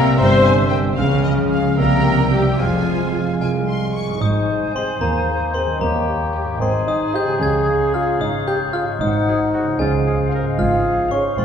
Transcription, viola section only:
0.00 0.16 A#4 loud
0.19 0.71 C5 loud
1.79 2.29 A#4 loud
2.33 2.59 G4 medium
2.61 3.41 F4 medium
4.75 4.95 G#4 medium
5.55 5.75 G#4 medium
6.34 6.54 G4 medium
7.15 7.35 G#4 medium
7.93 8.13 G#4 medium
8.75 8.94 G#4 medium
9.53 9.73 G#4 medium
10.33 10.53 G#4 medium
11.14 11.32 G#4 medium

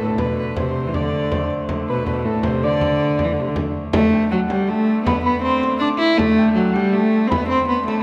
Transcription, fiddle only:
0.00 0.18 A4 medium
0.20 0.37 B4 medium
0.39 0.56 B4 medium
0.57 0.96 C5 medium
0.95 1.51 D5 medium
1.89 2.06 B4 medium
2.07 2.15 B4 medium
2.26 2.43 A4 medium
2.43 2.52 C5 medium
2.64 3.20 D5 medium

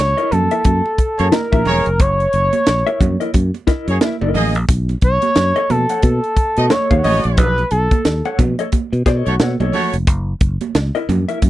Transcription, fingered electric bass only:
0.00 0.13 C#2 medium
0.32 0.47 F#2 loud
0.65 0.80 F#2 loud
0.99 muted fingered electric bass stroke medium
1.20 1.29 F#2 loud
1.52 1.63 A#1 medium
1.66 1.81 E1 loud
1.87 2.00 F1 loud
2.00 2.25 F#1 loud
2.34 2.49 F#1 loud
2.67 2.82 A#1 medium
3.00 3.16 F#2 loud
3.34 3.50 F#2 loud
3.68 muted fingered electric bass stroke soft
3.88 3.98 F#2 medium
4.22 4.32 F#1 loud
4.35 4.55 A1 loud
4.55 4.65 A#1 medium
4.69 4.94 B1 medium
5.02 5.17 B1 loud
5.36 5.51 F#2 medium
5.70 5.85 B2 medium
6.03 6.18 B2 loud
6.37 muted fingered electric bass stroke medium
6.58 6.68 B2 loud
6.91 7.01 D#2 loud
7.05 7.20 A1 loud
7.25 7.38 A#1 loud
7.38 7.63 B1 loud
7.72 7.87 B1 loud
8.05 8.20 D#2 medium
8.39 8.54 B2 medium
8.93 9.03 B2 medium
9.06 9.21 B2 medium
9.27 9.37 B1 medium
9.40 9.55 B2 medium
9.60 9.70 B1 medium
9.94 10.07 F1 medium
10.07 10.33 F#1 loud
10.41 10.56 F#1 loud
10.75 10.90 C#2 medium
11.09 11.24 F#2 loud
11.43 11.49 F#2 loud

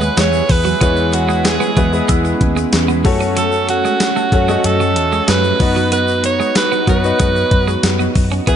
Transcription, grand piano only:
0.00 0.82 E3 medium
0.00 0.81 G#3 medium
0.00 0.81 B3 medium
0.00 0.82 E4 medium
0.00 0.82 G#4 medium
0.00 1.78 B4 medium
0.00 0.42 C#5 medium
0.81 1.73 E3 medium
0.81 1.59 G#3 medium
0.81 1.59 B3 medium
0.81 1.59 E4 medium
0.81 1.59 G#4 medium
0.81 1.59 C#5 medium
1.77 1.90 G#3 medium
1.77 1.90 B3 medium
1.77 1.90 E4 medium
1.77 1.90 G#4 medium
1.77 1.90 B4 medium
1.93 2.96 G#3 medium
1.93 2.97 B3 medium
1.93 2.97 E4 medium
1.93 2.97 G#4 medium
1.93 2.97 B4 medium
3.05 4.08 A3 medium
3.05 4.09 C#4 medium
3.05 4.09 F#4 medium
3.05 4.09 A4 medium
3.05 4.09 C#5 loud
4.32 4.45 A3 medium
4.32 4.45 C#4 medium
4.32 4.46 F#4 medium
4.32 4.46 A4 medium
4.32 4.46 C#5 medium
4.48 5.52 A3 medium
4.48 5.52 C#4 medium
4.48 5.52 F#4 medium
4.48 5.53 A4 medium
4.48 5.53 D#5 medium
5.60 6.64 B3 medium
5.60 6.64 D#4 medium
5.60 6.64 F#4 medium
5.60 6.64 B4 medium
5.60 6.64 D#5 medium
6.88 7.01 B3 medium
6.88 7.01 D#4 medium
6.88 7.01 F#4 medium
6.88 7.01 B4 medium
6.88 7.01 C#5 medium
7.04 8.07 B3 medium
7.04 8.08 D#4 medium
7.04 8.08 F#4 medium
7.04 8.08 B4 medium
7.04 8.08 D#5 medium
8.47 8.55 E3 medium
8.47 8.55 B3 medium
8.47 8.55 E4 medium
8.47 8.55 G#4 medium
8.47 8.55 B4 medium
8.47 8.55 E5 medium

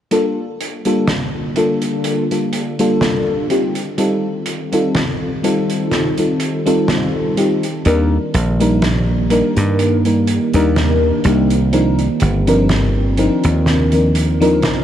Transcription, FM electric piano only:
0.11 0.40 G3 medium
0.11 0.40 A#3 medium
0.11 0.40 D4 medium
0.11 0.40 F4 medium
0.11 0.40 A4 medium
0.85 1.11 G3 medium
0.85 1.11 A#3 medium
0.85 1.11 D4 medium
0.85 1.11 F4 medium
0.85 1.11 A4 loud
1.56 2.25 G3 medium
1.56 2.25 A#3 medium
1.56 2.25 D4 medium
1.56 2.25 F4 medium
1.56 2.25 A4 medium
2.31 2.73 G3 medium
2.31 2.73 A#3 medium
2.31 2.74 D4 medium
2.31 2.74 F4 medium
2.31 2.74 A4 medium
2.79 3.45 G3 medium
2.79 3.45 A#3 medium
2.79 3.45 D4 medium
2.79 3.45 F4 medium
2.79 3.46 A4 loud
3.50 3.78 G3 medium
3.50 3.79 C4 medium
3.50 3.79 D#4 medium
3.50 3.79 F4 medium
3.50 3.79 G4 medium
3.98 4.27 G3 medium
3.98 4.27 C4 medium
3.98 4.27 D#4 medium
3.98 4.27 F4 medium
3.98 4.27 A4 medium
4.72 4.98 G3 medium
4.72 4.98 C4 medium
4.72 4.98 D#4 medium
4.72 4.98 F4 medium
4.72 4.98 A4 medium
5.43 6.12 G3 medium
5.43 6.12 C4 medium
5.43 6.12 D#4 medium
5.43 6.12 F4 medium
5.43 6.12 A4 medium
6.18 6.60 G3 medium
6.18 6.60 C4 medium
6.18 6.60 D#4 medium
6.18 6.61 F4 medium
6.18 6.61 A4 medium
6.66 7.32 G3 medium
6.66 7.32 C4 medium
6.66 7.32 D#4 medium
6.66 7.32 F4 medium
6.66 7.32 A4 loud
7.37 7.65 G3 medium
7.37 7.66 C4 medium
7.37 7.66 D#4 medium
7.37 7.66 F4 medium
7.37 7.66 G4 medium
7.85 8.14 G3 medium
7.85 8.14 A#3 medium
7.85 8.14 D4 medium
7.85 8.14 D#4 medium
7.85 8.15 A#4 medium
8.60 8.85 G3 medium
8.60 8.85 A#3 medium
8.60 8.85 D4 medium
8.60 8.86 D#4 medium
8.60 8.86 A#4 loud
9.30 9.99 G3 medium
9.30 9.99 A#3 medium
9.30 9.99 D4 medium
9.30 9.99 D#4 medium
9.30 10.00 A#4 medium
10.05 10.48 G3 medium
10.05 10.48 A#3 medium
10.05 10.48 D4 medium
10.05 10.48 D#4 medium
10.05 10.48 A#4 medium
10.54 11.19 G3 medium
10.54 11.19 A#3 medium
10.54 11.20 D4 medium
10.54 11.20 D#4 medium
10.54 11.20 A#4 loud
11.24 11.53 G3 medium
11.24 11.53 A#3 medium
11.24 11.53 D4 medium
11.24 11.53 D#4 medium
11.24 11.53 G4 medium
11.73 12.01 F3 medium
11.73 12.01 C4 medium
11.73 12.02 D4 medium
11.73 12.02 D#4 medium
11.73 12.02 A#4 loud
12.47 12.72 F3 medium
12.47 12.72 C4 medium
12.47 12.72 D4 medium
12.47 12.73 D#4 medium
12.47 12.73 A#4 loud
13.18 13.86 F3 medium
13.18 13.86 C4 medium
13.18 13.87 D4 medium
13.18 13.87 D#4 medium
13.18 13.87 A#4 medium
13.92 14.35 F3 medium
13.92 14.35 C4 medium
13.92 14.35 D4 medium
13.92 14.35 D#4 medium
13.92 14.35 A#4 medium
14.40 14.84 F3 loud
14.40 14.84 C4 medium
14.40 14.84 D4 medium
14.40 14.84 D#4 medium
14.40 14.84 A#4 loud

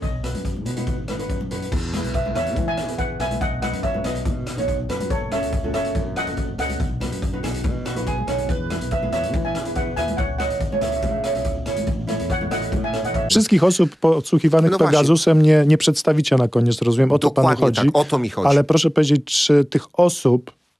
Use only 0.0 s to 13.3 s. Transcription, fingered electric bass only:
0.02 0.31 B1 medium
0.34 0.66 F#2 medium
0.66 0.95 B2 medium
0.98 1.26 G#1 medium
1.29 1.67 F#2 loud
1.72 2.01 E2 loud
2.04 2.32 B1 medium
2.35 2.56 E2 medium
2.56 2.88 E3 loud
2.88 3.17 E2 medium
3.20 3.39 B1 loud
3.41 3.70 B1 loud
3.73 4.01 F#2 medium
4.04 4.27 B1 medium
4.25 4.59 B2 loud
4.58 4.86 B1 loud
4.89 5.08 F#2 loud
5.10 5.39 F#1 loud
5.42 5.70 C#2 medium
5.74 5.96 F#1 loud
5.95 6.28 F#2 loud
6.27 6.55 F#1 medium
6.58 6.77 C#2 loud
6.80 7.08 B1 loud
7.12 7.40 F#2 medium
7.43 7.66 B1 medium
7.64 7.97 B2 loud
7.95 8.24 B1 medium
8.27 8.46 B1 loud
8.49 8.77 E2 loud
8.81 9.09 B1 medium
9.12 9.33 E2 medium
9.33 9.66 E3 loud
9.66 9.94 E2 loud
9.97 10.16 D#2 loud
10.18 10.47 C#2 loud
10.50 10.78 G#1 medium
10.82 11.04 C#2 medium
11.02 11.37 C#3 loud
11.35 11.63 C#2 loud
11.67 11.85 G#1 loud
11.87 12.16 A1 loud
12.20 12.48 E2 medium
12.51 12.73 A1 loud
12.72 13.05 A2 loud
13.04 13.29 A1 loud

